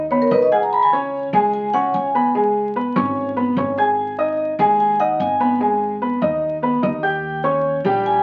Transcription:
Already playing: D#2
0.11 B3 B4 C#5 B5
0.22 A#4
0.31 C#2 D#4 B4 D#5 D#6
0.42 D#5
0.52 G#4 F#5 G#5 G#6
0.63 A#5
0.73 B5
0.83 G#5
0.93 C#4 C#5 C#6
1.33 C#2 G#3 G#4 G#5
1.53 G#5
1.74 C#4 C#5 F#5 C#6
1.94 C#2 G#5
2.15 B3 B4 B5
2.35 G#3 G#4 G#5
2.76 B3 B4 B5
2.96 G#1 C#4 C#5 C#6
3.36 B3 B4 B5
3.57 G#1 C#4 C#5 C#6
3.78 G#4 G#5 G#6
4.18 D#4 D#5 D#6
4.59 D#2 G#3 G#4 G#5
4.80 G#5
5.00 D#4 D#5 F#5 D#6
5.20 G#1 G#5
5.40 B3 B4 B5
5.60 G#3 G#4 G#5
6.02 B3 B4 B5
6.22 D#2 D#4 D#5 D#6
6.62 B3 B4 B5
6.82 D#2 D#4 D#5 D#6
7.03 G4 G5 G6
7.44 C#4 C#5 C#6
7.84 A#1 G3 G4 G5
8.06 G#5

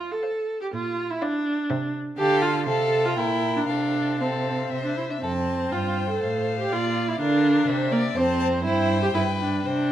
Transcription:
Already playing: F4 C5
0.12 A4
0.23 C5 F5
0.61 G4
0.73 A#2 F4
1.11 E4
1.22 D4 D5 F5
1.70 C3 C5 E5
2.18 D3 G4 A4 F5
2.42 F4
2.66 C3 A4 F5
3.05 F4
3.16 A#2 E4 A#4 G5
3.57 D4
3.67 C3 D4 A4 F5
4.21 C4 A4 F5
4.70 C3 C5 E5
4.85 D4
4.97 E4
5.10 D4 E5
5.22 F2 C4 A4 A5
5.48 C5
5.72 G2 F4 G5
6.10 A4
6.23 A2 F5
6.60 G4
6.71 A#2 F4 D5
7.08 E4
7.20 D3 D4 A#4 F5
7.68 C3 C5 E5
7.92 A#3 D5
8.16 F2 C4 C5 A5
8.39 A5
8.64 G2 E4 C5 G5
9.02 G4
9.14 G2 E4 B4
9.41 D4
9.66 C3 D4 C5 G5

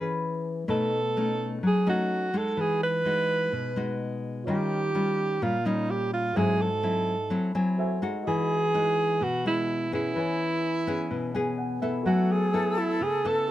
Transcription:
Already playing: E3 C#4 G#4
0.00 B4
0.68 B2 A3 C#4 D#4 A4
1.17 A3 C#4 D#4
1.63 F#3 G#4
1.86 A3 C#4 D#4 F#4
2.34 G#3 D#4 F#4 A4
2.57 E3 G#4
2.83 B4
3.05 G#3 D#4 F#4
3.52 B2
3.76 G#3 D#4 F#4
4.44 D#3 F4 C#5 D#5
4.48 G3 C#4 F4 G4 G5
4.95 G3 C#4 F4
5.42 A#2 G3 C#4 F4
5.65 G3 C#4 D#4 F4
5.90 G4
6.13 F4
6.33 G#2 F#3 F#4 G#4 A4 C5
6.37 C4 E4 E5 G#5
6.61 A4
6.83 F#3 C4 E4
7.30 F#3 C4 E4
7.55 F#3 C4 E4 G#5
7.78 F#4 A4 C5 E5 G#5
8.02 G#3 D#4 F#4
8.23 E4 F#4 D#5
8.27 E3 G#4 G#5
8.74 G#3 D#4 F#4
9.21 B2 F#4
9.45 G#3 E4 F#4
9.92 B3 C#4 E4 G#4
10.13 E3 E4 B4
10.17 C#5 G#5
10.87 B3 C#4 G#4
11.11 B2
11.34 B3 C#4 G#4 G#5
11.58 F#5
11.82 B3 E4 A4 E5
12.02 F#3 A3 F#4 A4 B4
12.06 F#4 E5 G#5
12.31 G#4
12.54 B3 E4 A4
12.78 E4
13.01 C#3 G#4
13.25 B3 E4 A4

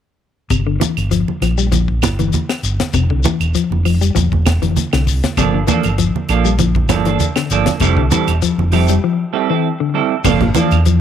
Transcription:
0.50 G1 C3, kick, closed hi-hat, claves, shekere
0.67 D3
0.80 E3, closed hi-hat, high conga, shekere
0.97 G1, closed hi-hat, claves, shekere
1.11 F3, closed hi-hat, shekere
1.28 muted fingered electric bass stroke, high conga
1.41 A#1 F3, snare, closed hi-hat, claves, shekere
1.58 G3, shekere
1.72 F3, kick, closed hi-hat, high conga, shekere
1.88 kick
2.02 G1, kick, snare, closed hi-hat, high conga, claves, shekere
2.19 E3, closed hi-hat, high conga, shekere
2.33 closed hi-hat, high conga, shekere
2.49 snare, claves
2.63 G1, closed hi-hat, shekere
2.80 snare, closed hi-hat, high conga, shekere
2.93 F1 C3, kick, closed hi-hat, claves, shekere
3.10 C2 D3, kick
3.24 E3, muted fingered electric bass stroke, closed hi-hat, high conga, shekere
3.40 E1, closed hi-hat, claves, shekere
3.55 F3, closed hi-hat, shekere
3.70 F1, high conga
3.85 F3, open hi-hat, claves, shekere
4.01 G3, closed hi-hat, shekere
4.15 E1 F3, kick, closed hi-hat, high conga, shekere
4.32 E1, kick, high conga
4.46 snare, closed hi-hat, high conga, claves, shekere
4.62 F1 E3, closed hi-hat, high conga, shekere
4.77 closed hi-hat, high conga, shekere
4.93 C2 D3, snare, claves
5.07 kick, open hi-hat, shekere
5.23 snare, closed hi-hat, high conga, shekere
5.37 G1 C3 F3 A#3 D4 A4, kick, closed hi-hat, claves, shekere
5.54 D3
5.67 E3 F3 A#3 D4 A4, closed hi-hat, high conga, shekere
5.83 G1, closed hi-hat, claves, shekere
5.98 F3, closed hi-hat, shekere
6.14 muted fingered electric bass stroke, high conga
6.29 A#1 F3 A#3 D4 A4, closed hi-hat, claves, shekere
6.45 G3, shekere
6.59 F3, kick, closed hi-hat, high conga, shekere
6.75 kick, high conga
6.89 G1 F3 A#3 D4 A4, kick, snare, closed hi-hat, high conga, claves, shekere
7.05 E3 A#3 D4 A4, closed hi-hat, shekere
7.20 closed hi-hat, high conga, shekere
7.36 D3, snare, claves
7.50 G1 F3 A#3 D4 A4, closed hi-hat, shekere
7.66 snare, closed hi-hat, high conga, shekere
7.80 F1 C3 G3 C4 E4 A4, kick, closed hi-hat, claves, shekere
7.97 C2 D3, kick
8.10 E3 G3 C4 E4 A4, muted fingered electric bass stroke, closed hi-hat, high conga, shekere
8.27 E1, closed hi-hat, claves, shekere
8.42 F3, closed hi-hat, shekere
8.58 F1, high conga
8.72 F3 G3 C4 E4 A4, open hi-hat, claves, shekere
8.88 G3, closed hi-hat, shekere
9.04 F3
9.33 G3 C4 E4 A4
9.49 E3 C4 E4 A4
9.80 D3
9.94 G3 C4 E4 A4
10.24 G1 C3 F3 A#3 D4 A4, kick, crash, low conga, claves, shekere
10.41 A#2, kick, closed hi-hat, low conga
10.55 E3 F3 A#3 D4 A4, closed hi-hat, high conga, shekere
10.71 E2, closed hi-hat, claves, shekere
10.85 F3, closed hi-hat, shekere

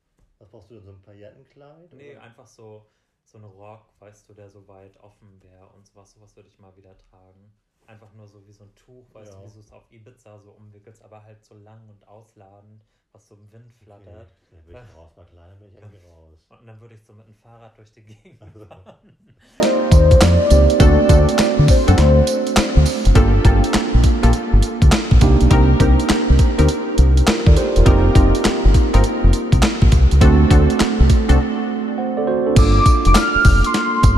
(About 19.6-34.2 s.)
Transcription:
Already playing: A#3 C4 D#4 G4
19.63 C5, snare, closed hi-hat
19.92 D#2, kick, closed hi-hat, tambourine
20.11 kick, closed hi-hat
20.21 F2 D5, snare, clap, closed hi-hat, tambourine
20.50 C#2 A#3 C4 D#4 G4, closed hi-hat, tambourine
20.70 closed hi-hat
20.79 D2 A3 C4 D4 F#4 A4 D5, kick, closed hi-hat, tambourine
21.09 D2 C4 D4 F#4 A4, kick, closed hi-hat, tambourine
21.29 closed hi-hat
21.39 muted fingered electric bass stroke, snare, clap, closed hi-hat, tambourine
21.59 D3
21.68 C5, kick, open hi-hat, tambourine
21.87 F#2 C4 D4 F#4 A4, closed hi-hat
21.98 D2, snare, closed hi-hat
22.27 closed hi-hat, tambourine
22.47 closed hi-hat
22.57 muted fingered electric bass stroke, snare, clap, closed hi-hat, tambourine
22.76 D2
22.86 open hi-hat, tambourine
23.05 F#1, closed hi-hat
23.14 G1 A#3 D4 F4 G4 A4, kick, closed hi-hat
23.44 G1 A#3 F4 G4 A4, kick, closed hi-hat
23.64 closed hi-hat
23.74 muted fingered electric bass stroke, snare, clap, closed hi-hat
23.94 A#1
24.04 kick, closed hi-hat
24.23 A#1 A#3 F4 G4 A4, closed hi-hat
24.33 closed hi-hat
24.53 G1
24.62 closed hi-hat
24.82 D2, kick, closed hi-hat
24.92 snare, clap, closed hi-hat
25.11 A#1, kick
25.20 C2 A#3 D4 D#4 G4, kick, closed hi-hat
25.41 B1, closed hi-hat
25.50 C2 C4 D#4 G4 A#4, kick, closed hi-hat
25.80 C2 C4 D#4 G4 A#4, kick, closed hi-hat
26.00 closed hi-hat
26.09 muted fingered electric bass stroke, snare, clap, closed hi-hat
26.30 C2
26.39 kick, closed hi-hat
26.58 D2 C4 D#4 G4 A#4, closed hi-hat
26.69 closed hi-hat
26.98 C2, closed hi-hat
27.17 closed hi-hat
27.27 F4 A#4, muted fingered electric bass stroke, snare, clap, closed hi-hat
27.47 D#2 A4 D5, kick
27.56 G4 C5, closed hi-hat
27.76 E1 F4 A#4, closed hi-hat
27.85 F1 A#3 C4 D#4 F4 G4 A#4, kick, closed hi-hat
28.15 F1 C4 D#4 F4 A#4, kick, closed hi-hat
28.35 closed hi-hat
28.45 muted fingered electric bass stroke, snare, clap, closed hi-hat
28.65 G1
28.74 kick, closed hi-hat
28.93 G1 C4 D#4 F4 A#4, closed hi-hat
29.04 closed hi-hat
29.24 F1
29.33 closed hi-hat
29.52 C2, kick, closed hi-hat
29.63 snare, clap, closed hi-hat
29.82 A#1, kick
29.92 C2, kick, closed hi-hat
30.11 C#2, closed hi-hat
30.20 D2 A3 C4 D4 F#4 A4, kick, closed hi-hat
30.50 D2 C4 D4 F#4 A4, kick, closed hi-hat
30.70 closed hi-hat
30.80 muted fingered electric bass stroke, snare, clap, closed hi-hat
31.00 C2
31.10 kick, closed hi-hat
31.29 C2 C4 D4 F#4 A4, closed hi-hat
31.98 C5 F#5
32.17 A4 D5
32.27 F#4 C5
32.47 D4 A4
32.55 G1 A#3 D4 F4 A4 D6, kick, closed hi-hat, crash, tambourine
32.86 kick, closed hi-hat, tambourine
33.05 F1 D6, closed hi-hat
33.15 F6, snare, clap, closed hi-hat, tambourine
33.35 muted fingered electric bass stroke
33.45 F1, kick, open hi-hat, tambourine
33.64 C6, closed hi-hat
33.74 snare, closed hi-hat
34.03 G1, kick, closed hi-hat, tambourine

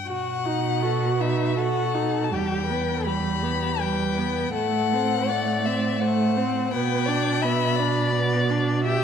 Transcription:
0.07 B2 F#4 F#5
0.45 D#4
0.81 F#4 A4
1.17 D#4 B4
1.21 E5
1.56 F#4 A4 F#5
1.95 D#4
2.24 A5
2.32 E2 G3 G4 G5
2.67 B3 B4
3.05 G3 G4 B5
3.43 B3
3.79 G3 B4 G5
4.18 B3
4.54 A2 A3 A4 F#5
4.93 C4
5.28 A3 D5
5.66 C4 E5
6.00 A3 C5 F#5
6.37 C4
6.72 B2 B3 B4 G5
7.06 D4 D5
7.42 B3 E5 B5
7.76 D4 D5
8.15 B3
8.51 D4
8.85 G4 E5 G5

